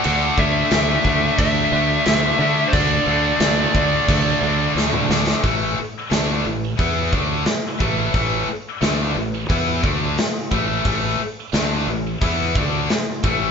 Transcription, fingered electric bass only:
\new Staff \with { instrumentName = "Fingered electric bass" } { \clef bass \time 4/4 \key d \dorian \tempo 4 = 89 d,8 d,8 d,8 d,8 d,8 d,8 d,8 d8 | d,8 d,8 d,8 d,8 d,8 d,8 d,8 d,8 | a,,8 r8 d,8 a,,8 e,8 d,8 r8 a,,8 | a,,8 r8 d,8 a,,8 e,8 d,8 r8 a,,8 |
a,,8 r8 d,8 a,,8 e,8 d,8 r8 a,,8 | }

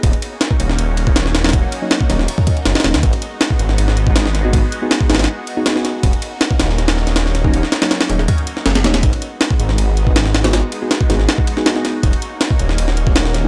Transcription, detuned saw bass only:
\new Staff \with { instrumentName = "Detuned saw bass" } { \clef bass \time 4/4 \key gis \minor \tempo 4 = 160 dis,,16 r4 r16 dis,,8 dis,,8. dis,,4~ dis,,16 | dis,,16 r4 r16 dis,,8 r4 fis,,16 r16 dis,,16 dis,16 | gis,,16 r4 r16 gis,,8 gis,,8. gis,,4~ gis,,16 | gis,,16 r4 r16 gis,,8 r2 |
dis,,16 r4 r16 dis,,8 dis,,8. dis,,4~ dis,,16 | dis,,16 r4 r16 dis,,8 r4 fis,,8 dis,,8 | gis,,16 r4 r16 gis,,8 gis,,8. gis,,4~ gis,,16 | gis,,16 r4 r16 gis,,8 r2 |
dis,,16 r4 r16 dis,,8 dis,,8. dis,,4~ dis,,16 | }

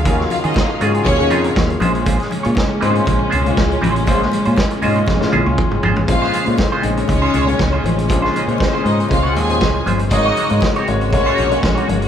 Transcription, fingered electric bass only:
\new Staff \with { instrumentName = "Fingered electric bass" } { \clef bass \time 4/4 \key bes \minor \tempo 4 = 119 ees,8 r16 ees16 r8 aes,8 ees,8 f,8 ees,8 bes,,8~ | bes,,8 r16 bes,16 r8 aes,8 bes,,8 des,8 des,8 a,,8 | bes,,8 r16 bes,16 r8 aes,8 f,16 r16 bes,,16 des,16 r16 g,,16 aes,,16 a,,16 | bes,,8 r16 bes,16 r8 bes,,8 des,8 des,8 des,8 a,,8 |
bes,,8 r16 bes,16 r8 aes,8 des,8 ees,8 des,8 g,,8 | aes,,8 r16 aes,16 r8 aes,,8 bes,,8 bes,,8 bes,,8 g,,8 | }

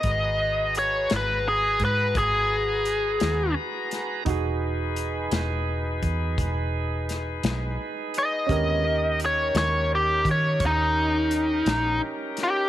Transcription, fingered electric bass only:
\new Staff \with { instrumentName = "Fingered electric bass" } { \clef bass \time 12/8 \key gis \minor \tempo 4. = 57 gis,,4. gis,,4 gis,8 gis,,4. dis,8 r4 | e,,4. e,,4 e,8 e,,4. b,,8 r4 | dis,4. dis,4 dis8 dis,4. ais,,8 r4 | }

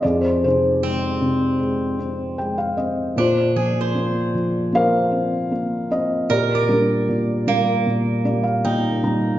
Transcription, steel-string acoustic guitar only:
\new Staff \with { instrumentName = "Steel-string acoustic guitar" } { \time 4/4 \key ees \major \tempo 4 = 77 f'8 r8 c'2. | d'8 aes'16 c''2.~ c''16 | bes'16 d''4~ d''16 bes4. ees'4 | }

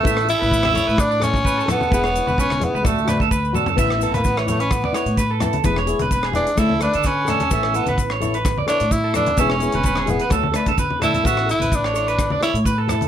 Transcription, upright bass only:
\new Staff \with { instrumentName = "Upright bass" } { \clef bass \time 4/4 \key a \major \tempo 4 = 128 a,,8. a,,4 a,2 r16 | e,,8. e,,4 cis,16 d,2 | a,,8. a,,2 a,4~ a,16 | e,,8. e,,4~ e,,16 d,8. d4~ d16 |
a,,8. a,,2 a,4~ a,16 | e,,8. e,,4~ e,,16 d,8. d4~ d16 | a,,8. a,,2 a,4~ a,16 | }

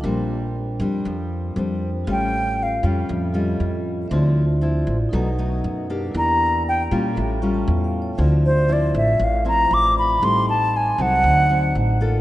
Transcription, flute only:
\new Staff \with { instrumentName = "Flute" } { \time 4/4 \key d \minor \tempo 4 = 118 r1 | g''4 eis''8 r2 r8 | r1 | bes''4 g''8 r2 r8 |
r8 c''8 d''8 e''8 f''8 bes''8 d'''8 b''8 | c'''8 a''8 gis''8 fis''4. r4 | }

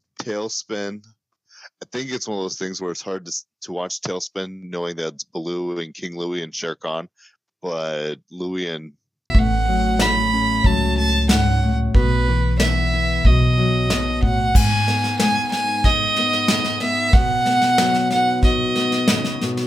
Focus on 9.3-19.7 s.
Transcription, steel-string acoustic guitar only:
\new Staff \with { instrumentName = "Steel-string acoustic guitar" } { \clef bass \time 4/4 \key gis \phrygian \tempo 4 = 92 << { r4 a8 cis'2~ cis'8 | r4 b8 e'8 r2 | r8 b4 dis'8 gis'8 b8 gis'8 b8 | r8 b4 dis'8 fis'8 b4. | } \\ { a,8 fis4. fis4 gis,8 a,8 | b,8 e4. b,8 fis8 b,8 a,8 | gis,4 gis2. | b,4 fis2 cis8 b,8 | } >> }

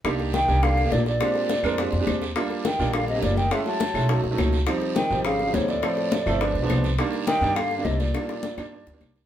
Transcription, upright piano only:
\new Staff \with { instrumentName = "Upright piano" } { \time 4/4 \key c \minor \tempo 4 = 208 <bes d' ees' g'>4 r8 <bes d' ees' g'>16 r16 <bes d' ees' g'>8 r16 <bes d' ees' g'>8. r8 | <aes c' d' g'>4 r8 <aes c' d' bes'>16 r16 <aes c' d' g'>8 r16 <aes c' d' g'>8. r8 | <g bes d' f'>4 r8 <g bes d' f'>16 r16 <g bes d' f'>8 r16 <g bes d' g'>8. r8 | <aes a cis' e'>4 r8 <aes a cis' e'>16 r16 <fis a cis' dis'>8 r16 <fis a cis' dis'>8. r8 |
<f g c' ees'>4 r8 <f g c' ees'>16 r16 <f g c' ees'>8 r16 <f g c' ees'>8. r8 | <f a c' e'>4 r8 <f a c' e'>16 r16 <f aes b d'>8 r16 <f aes b d'>8. r8 | <ees g bes d'>4 r8 <ees g bes d'>16 r16 <ees g bes d'>8 r16 <ees g bes d'>8. r8 | <ees g bes d'>4 r8 <ees g bes d'>16 r16 <ees g bes d'>8 r16 <ees g bes d'>8. r8 | }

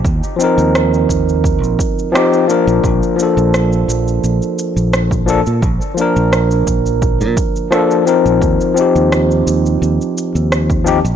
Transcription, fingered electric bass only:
\new Staff \with { instrumentName = "Fingered electric bass" } { \clef bass \time 4/4 \key ees \lydian \tempo 4 = 86 ees,16 r8 ees,8. ees,8. bes,,16 r4 r16 bes,,16 | bes,,16 r8 bes,,8. bes,,8 bes,,16 r8 bes,,4 bes,16 | bes,,16 r8 bes,,8. bes,,8. bes,16 r4 r16 bes,,16 | ees,16 r8 ees,8. ees,8 ees,16 r8 ees,4 bes,,16 | }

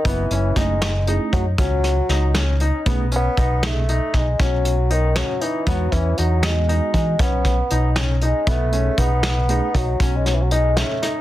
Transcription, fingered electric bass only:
\new Staff \with { instrumentName = "Fingered electric bass" } { \clef bass \time 11/8 \key b \mixolydian \tempo 4 = 118 fis,,8 fis,,8 fis,,4. fis,8 cis,4 cis,4. | b,,4 b,,4. b,,8 b,,2 r8 | e,8 e,8 e,4. e8 b,,4 b,,4. | b,,4 b,,4. b,,8 b,,2 r8 | }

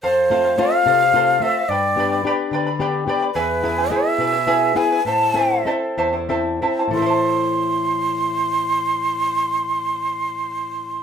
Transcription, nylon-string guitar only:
\new Staff \with { instrumentName = "Nylon-string guitar" } { \time 6/8 \key a \minor \tempo 4. = 68 f,8 <a c' f'>8 <a c' f'>8 c8 <a c' f'>8 <a c' f'>8 | g,8 <b d' g'>8 <b d' g'>8 d8 <b d' g'>8 <b d' g'>8 | e,8 <b e' gis'>8 <b e' gis'>8 b,8 <b e' gis'>8 <b e' gis'>8 | a,8 <c' e' a'>8 <c' e' a'>8 e,8 <c' e' a'>8 <c' e' a'>8 |
<a, e e' a' c'' a''>2.~ | <a, e e' a' c'' a''>2. | }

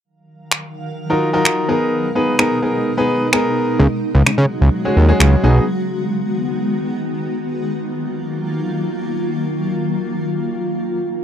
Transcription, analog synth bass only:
\new Staff \with { instrumentName = "Analog synth bass" } { \clef bass \time 4/4 \key ees \minor \tempo 4 = 128 r1 | r1 | des,16 r8 des,16 des16 des16 r16 des,16 r8 ees,8 des,8 b,,8 | r1 |
r1 | r1 | }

